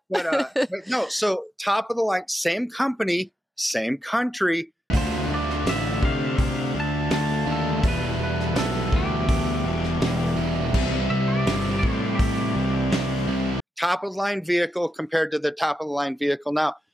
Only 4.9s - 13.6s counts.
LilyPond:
<<
  \new Staff \with { instrumentName = "Clean electric guitar" } { \time 4/4 \key c \major \tempo 4 = 83 c''8 d''8 e''8 f''4 a''8 a''8 a'8 | b'8 b'8 a'8 g'2 r8 | r8 e''16 d''8. c''8 g'4. r8 | }
  \new Staff \with { instrumentName = "Distorted electric guitar" } { \clef bass \time 4/4 \key c \major <d a d'>8 <a d'>8 <d a d'>8 <a d'>4 <a d'>8 <d a d'>4 | <e, b, e>8 <b, e>8 <e, b, e>8 <b, e>4 <b, e>8 <e, b, e>4 | <c g c'>8 <g c'>8 <c g c'>8 <g c'>4 <g c'>8 <c g c'>4 | }
  \new Staff \with { instrumentName = "Overdriven electric guitar" } { \clef bass \time 4/4 \key c \major <d a d' f'>2.~ <d a d' f'>8 <d a d' f'>8 | <e, b, e g b e'>2.~ <e, b, e g b e'>8 <e, b, e g b e'>8 | <c e g c' e'>2.~ <c e g c' e'>8 <c e g c' e'>8 | }
  \new Staff \with { instrumentName = "Picked electric bass" } { \clef bass \time 4/4 \key c \major d,8 d,8 a,,8 c8 c8 d,8 d,8 ees,8 | e,,8 e,,8 b,,8 d,8 d,8 e,,8 e,,8 e,,8 | c,8 c,8 g,,8 a,8 a,8 c,8 c,8 c,8 | }
  \new DrumStaff \with { instrumentName = "Drums" } \drummode { \time 4/4 <hho bd>8. sn16 <hho sn>8 bd8 <hho bd>4 <hho sn>4 | <hho bd>8. sn16 <hho sn>8 bd8 <hho bd>8. sn16 <hho sn>4 | <cymc bd>4 <hho sn>8 bd8 <hho bd>4 <hho sn>4 | }
>>